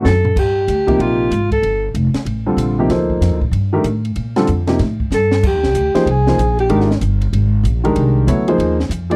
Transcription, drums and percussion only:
0.05 snare, hi-hat pedal
0.25 floor tom
0.36 kick, crash
0.68 hi-hat pedal, ride
0.88 kick, ride
1.00 ride
1.31 hi-hat pedal, ride
1.51 kick, ride
1.63 ride
1.95 hi-hat pedal, ride
2.14 snare, ride
2.26 ride
2.58 hi-hat pedal, ride
2.90 snare, ride
3.10 kick
3.22 snare, hi-hat pedal, ride
3.41 kick
3.53 ride
3.84 hi-hat pedal, ride
4.05 ride
4.16 ride
4.36 snare, ride
4.47 hi-hat pedal, ride
4.67 snare, ride
4.79 snare, ride
5.00 kick
5.12 snare, hi-hat pedal
5.31 snare
5.43 kick, crash
5.63 snare
5.75 hi-hat pedal, ride
5.95 snare, ride
6.07 ride
6.27 snare
6.39 hi-hat pedal, ride
6.59 ride
6.70 ride
6.80 snare
6.91 snare
7.01 hi-hat pedal, ride
7.21 ride
7.33 ride
7.65 hi-hat pedal, ride
7.85 ride
7.96 ride
8.28 hi-hat pedal, ride
8.48 ride
8.60 ride
8.80 snare
8.91 hi-hat pedal, ride
9.11 ride

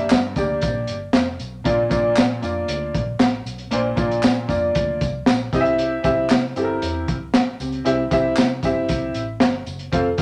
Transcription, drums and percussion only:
0.10 snare, clap, closed hi-hat, tambourine
0.36 kick, closed hi-hat, tambourine
0.61 kick, closed hi-hat, tambourine
0.87 closed hi-hat, tambourine
1.13 snare, clap, closed hi-hat, tambourine
1.39 closed hi-hat, tambourine
1.65 kick, closed hi-hat, tambourine
1.91 kick, closed hi-hat, tambourine
2.16 snare, clap, closed hi-hat, tambourine
2.42 closed hi-hat, tambourine
2.68 closed hi-hat, tambourine
2.95 kick, closed hi-hat
3.20 snare, clap, closed hi-hat, tambourine
3.46 closed hi-hat, tambourine
3.58 closed hi-hat
3.71 closed hi-hat
3.97 kick, closed hi-hat, tambourine
4.11 closed hi-hat
4.23 snare, clap, closed hi-hat, tambourine
4.49 kick, closed hi-hat, tambourine
4.75 kick, closed hi-hat, tambourine
5.01 kick, closed hi-hat, tambourine
5.26 snare, clap, closed hi-hat, tambourine
5.53 kick, closed hi-hat, tambourine
5.65 closed hi-hat
5.79 closed hi-hat
6.04 kick, closed hi-hat, tambourine
6.30 snare, clap, closed hi-hat, tambourine
6.56 closed hi-hat, tambourine
6.82 closed hi-hat, tambourine
7.08 kick, closed hi-hat
7.34 snare, clap, closed hi-hat, tambourine
7.60 closed hi-hat, tambourine
7.72 closed hi-hat
7.86 closed hi-hat, tambourine
8.11 kick, closed hi-hat, tambourine
8.36 snare, clap, closed hi-hat, tambourine
8.63 kick, closed hi-hat, tambourine
8.88 kick, closed hi-hat, tambourine
9.14 closed hi-hat, tambourine
9.40 snare, clap, closed hi-hat, tambourine
9.66 closed hi-hat, tambourine
9.79 closed hi-hat
9.93 kick, closed hi-hat, tambourine
10.18 closed hi-hat

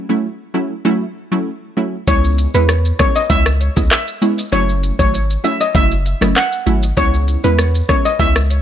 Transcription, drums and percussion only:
2.08 kick, shaker
2.24 shaker
2.38 closed hi-hat, shaker
2.54 shaker
2.69 cross-stick, shaker
2.85 shaker
2.99 kick, cross-stick, closed hi-hat, shaker
3.16 shaker
3.30 kick, shaker
3.46 cross-stick, shaker
3.61 closed hi-hat, shaker
3.77 kick, shaker
3.91 cross-stick, clap, shaker
4.08 shaker
4.22 closed hi-hat, shaker
4.38 shaker
4.53 shaker
4.69 shaker
4.83 closed hi-hat, shaker
4.99 kick, shaker
5.14 shaker
5.30 shaker
5.44 closed hi-hat, shaker
5.61 shaker
5.75 kick, shaker
5.91 shaker
6.06 closed hi-hat, shaker
6.22 cross-stick, shaker
6.36 cross-stick, clap, shaker
6.52 shaker
6.67 closed hi-hat, shaker
6.83 shaker
6.97 kick, shaker
7.14 shaker
7.28 closed hi-hat, shaker
7.44 shaker
7.59 cross-stick, shaker
7.75 shaker
7.89 kick, cross-stick, closed hi-hat, shaker
8.05 shaker
8.20 kick, shaker
8.36 cross-stick, shaker
8.50 closed hi-hat, shaker

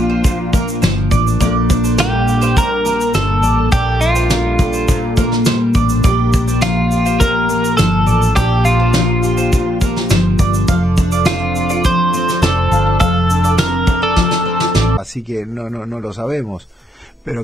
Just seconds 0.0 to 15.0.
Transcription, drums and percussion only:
0.24 kick, shaker
0.53 kick, shaker
0.68 shaker
0.83 snare, shaker
1.11 kick, shaker
1.27 shaker
1.41 kick, shaker
1.70 kick, shaker
1.84 shaker
1.98 snare, shaker
2.28 shaker
2.42 shaker
2.57 kick, shaker
2.86 shaker
3.01 shaker
3.14 snare, shaker
3.43 shaker
3.72 kick, shaker
4.01 shaker
4.16 shaker
4.30 snare, shaker
4.59 kick, shaker
4.73 shaker
4.88 kick, shaker
5.17 kick, shaker
5.32 snare
5.45 snare, shaker
5.74 kick, shaker
5.89 shaker
6.04 kick, shaker
6.33 kick, shaker
6.48 shaker
6.62 snare, shaker
6.91 shaker
7.06 shaker
7.21 kick, shaker
7.50 shaker
7.65 shaker
7.78 snare, shaker
8.07 shaker
8.22 shaker
8.37 kick, shaker
8.65 shaker
8.94 snare, shaker
9.23 shaker
9.38 shaker
9.53 kick, shaker
9.81 kick, shaker
9.96 snare
10.10 snare, shaker
10.39 kick, shaker
10.54 shaker
10.68 kick, shaker
10.97 kick, shaker
11.12 shaker
11.26 snare, shaker
11.55 shaker
11.70 shaker
11.84 kick, shaker
12.14 shaker
12.29 snare, shaker
12.43 snare, shaker
12.72 shaker
13.01 kick, shaker
13.30 shaker
13.44 shaker
13.58 snare, shaker
13.87 kick, shaker
14.16 kick, snare
14.31 snare
14.60 snare
14.75 snare

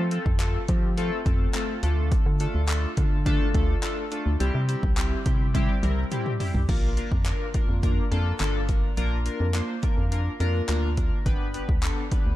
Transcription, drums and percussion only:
0.11 closed hi-hat
0.26 kick
0.40 clap, closed hi-hat
0.68 kick, closed hi-hat
0.98 closed hi-hat
1.26 kick, closed hi-hat
1.54 clap, closed hi-hat
1.83 closed hi-hat
2.12 kick, closed hi-hat
2.40 closed hi-hat
2.69 clap, closed hi-hat
2.97 kick, closed hi-hat
3.26 kick, closed hi-hat
3.54 kick, closed hi-hat
3.83 clap, closed hi-hat
4.12 closed hi-hat
4.40 closed hi-hat
4.69 closed hi-hat
4.83 kick
4.97 clap, closed hi-hat
5.26 kick, closed hi-hat
5.55 kick, closed hi-hat, high tom
5.83 closed hi-hat, mid tom
6.12 closed hi-hat, mid tom
6.26 mid tom
6.40 floor tom, open hi-hat
6.55 floor tom
6.69 kick, closed hi-hat, crash
6.97 closed hi-hat
7.12 kick
7.26 clap, closed hi-hat
7.54 kick, closed hi-hat
7.83 kick, closed hi-hat
8.12 closed hi-hat
8.40 clap, closed hi-hat
8.69 kick, closed hi-hat
8.97 closed hi-hat
9.26 closed hi-hat
9.54 clap, closed hi-hat
9.83 kick, closed hi-hat
10.12 closed hi-hat
10.40 closed hi-hat
10.69 clap, closed hi-hat
10.97 kick, closed hi-hat
11.26 kick, closed hi-hat
11.54 closed hi-hat
11.69 kick
11.83 clap, closed hi-hat
12.12 kick, closed hi-hat

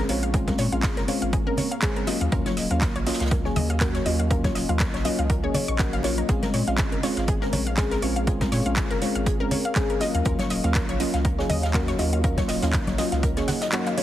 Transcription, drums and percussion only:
0.09 closed hi-hat, open hi-hat, high bongo
0.23 closed hi-hat
0.34 kick, closed hi-hat
0.47 kick, snare, closed hi-hat, high conga
0.58 snare, closed hi-hat, open hi-hat
0.72 closed hi-hat
0.83 kick, snare, clap, closed hi-hat
0.97 snare, closed hi-hat
1.08 closed hi-hat, open hi-hat
1.22 closed hi-hat
1.33 kick, closed hi-hat
1.57 closed hi-hat, open hi-hat, low conga
1.72 closed hi-hat
1.82 kick, snare, clap, closed hi-hat
1.96 closed hi-hat
2.07 snare, closed hi-hat, open hi-hat, high bongo
2.21 closed hi-hat
2.32 kick, closed hi-hat
2.46 snare, closed hi-hat, high conga
2.57 snare, closed hi-hat, open hi-hat
2.71 closed hi-hat
2.81 kick, snare, clap, closed hi-hat
2.96 closed hi-hat
3.07 snare, closed hi-hat, open hi-hat
3.13 snare, closed hi-hat
3.20 snare, closed hi-hat
3.26 snare, closed hi-hat
3.31 kick, closed hi-hat
3.45 snare
3.56 closed hi-hat, open hi-hat, high conga, low conga
3.70 closed hi-hat
3.80 kick, snare, clap, closed hi-hat
3.95 snare, closed hi-hat
4.06 closed hi-hat, open hi-hat, high bongo
4.20 closed hi-hat
4.31 kick, closed hi-hat
4.44 kick, snare, closed hi-hat, high bongo, high conga
4.55 snare, closed hi-hat, open hi-hat
4.69 closed hi-hat
4.80 kick, snare, clap, closed hi-hat
4.94 snare, closed hi-hat
5.05 closed hi-hat, open hi-hat
5.19 closed hi-hat
5.30 kick, closed hi-hat
5.54 closed hi-hat, open hi-hat, low conga
5.68 closed hi-hat
5.79 kick, snare, clap, closed hi-hat
5.93 closed hi-hat
6.03 snare, closed hi-hat, open hi-hat, high bongo
6.18 closed hi-hat
6.29 kick, closed hi-hat
6.42 snare, closed hi-hat, high conga
6.53 snare, closed hi-hat, open hi-hat
6.67 closed hi-hat
6.78 kick, snare, clap, closed hi-hat
6.92 closed hi-hat
7.03 snare, closed hi-hat, open hi-hat
7.17 snare, closed hi-hat
7.28 kick, closed hi-hat
7.42 snare
7.53 closed hi-hat, open hi-hat, high conga, low conga
7.67 closed hi-hat
7.77 kick, snare, clap, closed hi-hat
7.91 snare, closed hi-hat
8.02 closed hi-hat, open hi-hat, high bongo
8.16 closed hi-hat
8.27 kick, closed hi-hat
8.41 kick, snare, closed hi-hat, high conga
8.52 snare, closed hi-hat, open hi-hat
8.66 closed hi-hat
8.76 kick, snare, clap, closed hi-hat
8.91 snare, closed hi-hat
9.02 closed hi-hat, open hi-hat
9.16 closed hi-hat
9.26 kick, closed hi-hat
9.51 closed hi-hat, open hi-hat, low conga
9.65 closed hi-hat
9.75 kick, snare, clap, closed hi-hat
9.90 closed hi-hat
10.00 snare, closed hi-hat, open hi-hat, high bongo
10.15 closed hi-hat
10.25 kick, closed hi-hat
10.39 snare, closed hi-hat, high conga
10.50 snare, closed hi-hat, open hi-hat
10.64 closed hi-hat
10.75 kick, snare, clap, closed hi-hat
10.89 closed hi-hat
11.00 closed hi-hat, open hi-hat
11.14 snare, closed hi-hat
11.25 kick, closed hi-hat
11.39 snare
11.49 closed hi-hat, open hi-hat, high conga, low conga
11.63 snare, closed hi-hat
11.74 kick, snare, clap, closed hi-hat
11.88 snare, closed hi-hat
11.99 closed hi-hat, open hi-hat, high bongo
12.13 closed hi-hat
12.24 kick, closed hi-hat
12.37 kick, snare, closed hi-hat, high conga
12.48 snare, closed hi-hat, open hi-hat
12.62 snare, closed hi-hat
12.73 kick, snare, clap, closed hi-hat
12.87 snare, closed hi-hat, high conga
12.98 snare, closed hi-hat, open hi-hat
13.12 snare, closed hi-hat
13.23 kick, closed hi-hat
13.37 snare, closed hi-hat
13.48 snare, closed hi-hat, open hi-hat, low conga
13.61 snare, closed hi-hat
13.72 snare, clap, closed hi-hat
13.86 snare, clap, closed hi-hat
13.97 closed hi-hat, open hi-hat, high bongo

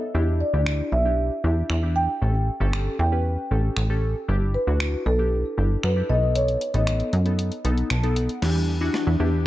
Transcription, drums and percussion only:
0.66 finger snap
1.70 finger snap
2.73 finger snap
3.77 finger snap
4.80 finger snap
5.83 finger snap
6.35 closed hi-hat
6.48 closed hi-hat
6.61 closed hi-hat
6.74 closed hi-hat
6.87 finger snap, closed hi-hat
7.00 closed hi-hat
7.13 closed hi-hat
7.26 closed hi-hat
7.39 closed hi-hat
7.52 closed hi-hat
7.65 closed hi-hat
7.78 closed hi-hat
7.90 finger snap, closed hi-hat
8.04 closed hi-hat
8.16 closed hi-hat
8.29 closed hi-hat
8.42 snare, crash
8.94 snare

